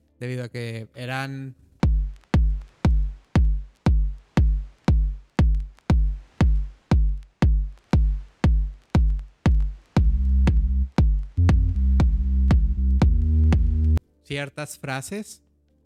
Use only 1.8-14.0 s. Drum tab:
BD |o-o-o-o-|o-o-o-o-|o-o-o-o-|o-o-o-o-|

BD |o-o-o-o-|o-o-o-o-|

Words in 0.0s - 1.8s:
debido a que eran